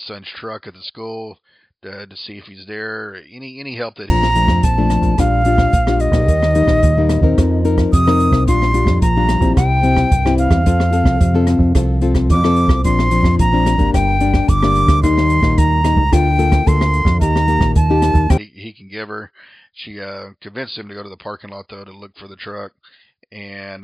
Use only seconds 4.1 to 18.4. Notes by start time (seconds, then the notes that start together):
4.10 A#1 A#2 F3 A3 D4 A#5
4.23 cross-stick
4.35 F3 A3 D4, closed hi-hat
4.47 F2, kick, cross-stick
4.63 A#1 F2 A5, kick, closed hi-hat
4.78 F3 A3 D4
4.90 cross-stick, closed hi-hat
5.02 A#1, kick, closed hi-hat
5.18 A#1 A#2 G3 D4 F4 F5, kick, cross-stick, closed hi-hat
5.45 G3 D4 F4, closed hi-hat
5.58 kick, cross-stick
5.73 A#1 A#2, kick, closed hi-hat
5.87 G3 D4 F4, cross-stick
6.00 D#5, closed hi-hat
6.11 A#1 G3 A#3 D#4, kick, cross-stick, closed hi-hat
6.28 D#2 D#3, kick, closed hi-hat
6.42 cross-stick
6.55 G3 A#3 D#4, closed hi-hat
6.66 A#1, kick, cross-stick
6.83 D#2 A#2, kick, closed hi-hat
6.97 G3 A#3 D#4
7.09 cross-stick, closed hi-hat
7.21 D#2 C4 D#4 A#4, kick
7.38 F2 F3, kick, cross-stick, closed hi-hat
7.64 C4 D#4 A#4, closed hi-hat
7.78 kick, cross-stick, closed hi-hat
7.93 F2 C3 D#6, kick, closed hi-hat
8.07 C4 D#4 A#4, cross-stick
8.20 closed hi-hat
8.31 C2, kick, cross-stick
8.47 A#1 A#2 G3 D4 F4 C6, kick, closed hi-hat
8.62 cross-stick
8.74 G3 D4 F4, closed hi-hat
8.85 F2, kick, cross-stick
9.02 A#1 F3 A#5, kick, closed hi-hat
9.17 G3 D4 F4
9.29 cross-stick, closed hi-hat
9.40 A#1 G3 C4 E4, kick, closed hi-hat
9.57 C2 C3 G5, kick, cross-stick, closed hi-hat
9.83 G3 C4 E4, closed hi-hat
9.96 kick, cross-stick
10.11 C2 G2, kick, closed hi-hat
10.25 G3 C4 E4, cross-stick
10.38 F5, closed hi-hat
10.49 E2, kick, cross-stick, closed hi-hat
10.66 F2 F3 C4 F4 A4, kick, closed hi-hat
10.80 cross-stick
10.92 C4 F4 A4, closed hi-hat
11.04 C2, kick, cross-stick
11.21 F2 C3, kick, closed hi-hat
11.34 C4 F4 A4
11.47 cross-stick, closed hi-hat
11.59 F2, kick
11.75 C2 F3 C4 F4 A4, kick, cross-stick, closed hi-hat
12.01 C4 F4 A4, closed hi-hat
12.15 kick, cross-stick, closed hi-hat
12.30 F2 C3 D6, kick, closed hi-hat
12.44 C4 F4 A4, cross-stick
12.56 closed hi-hat
12.68 C2, kick, cross-stick
12.84 A#1 A#2 F3 C4 D4 C6, kick, closed hi-hat
12.99 cross-stick
13.11 F3 C4 D4, closed hi-hat
13.23 F2, kick, cross-stick
13.39 A#1 F3 A#5, kick, closed hi-hat
13.53 F3 C4 D4
13.66 cross-stick, closed hi-hat
13.77 G#1 G3 A#3 D4, kick, closed hi-hat
13.93 G1 G2 G5, kick, cross-stick, closed hi-hat
14.20 G3 A#3 D4, closed hi-hat
14.34 kick, cross-stick
14.48 G1 D3 D6, kick, closed hi-hat
14.63 G3 A#3 D4, cross-stick
14.75 closed hi-hat
14.87 D2, kick, cross-stick, closed hi-hat
15.03 D#2 D#3 G3 A#3 D#4 C6, kick, closed hi-hat
15.18 cross-stick
15.30 closed hi-hat
15.41 A#1 G3 A#3 D#4, kick, cross-stick
15.58 D#2 A#2 A#5, kick, closed hi-hat
15.84 G3 A#3 D#4, cross-stick, closed hi-hat
15.96 C#2, kick
16.12 D2 D3 A#3 F4 A4 G5, kick, cross-stick, closed hi-hat
16.38 A#3 F4 A4, closed hi-hat
16.52 kick, cross-stick, closed hi-hat
16.66 D2 D3 A#3 F4 A4 C6, kick, closed hi-hat
16.81 cross-stick
16.94 closed hi-hat
17.05 F2, kick, cross-stick
17.21 D#2 D#3 A#3 D#4 G4 A#5, kick, closed hi-hat
17.36 cross-stick
17.48 A#3 D#4 G4, closed hi-hat
17.59 A#1, kick, cross-stick
17.75 D#2 A5, kick, closed hi-hat
17.90 A#3 D#4 G4
18.02 cross-stick, closed hi-hat
18.14 D#2, kick, closed hi-hat
18.30 D#2 D#3 A#3 C4 G4 G5, kick, cross-stick, closed hi-hat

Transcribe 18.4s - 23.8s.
he, he can give her. She uh, convinced him to go to the parking lot though to look for the truck, and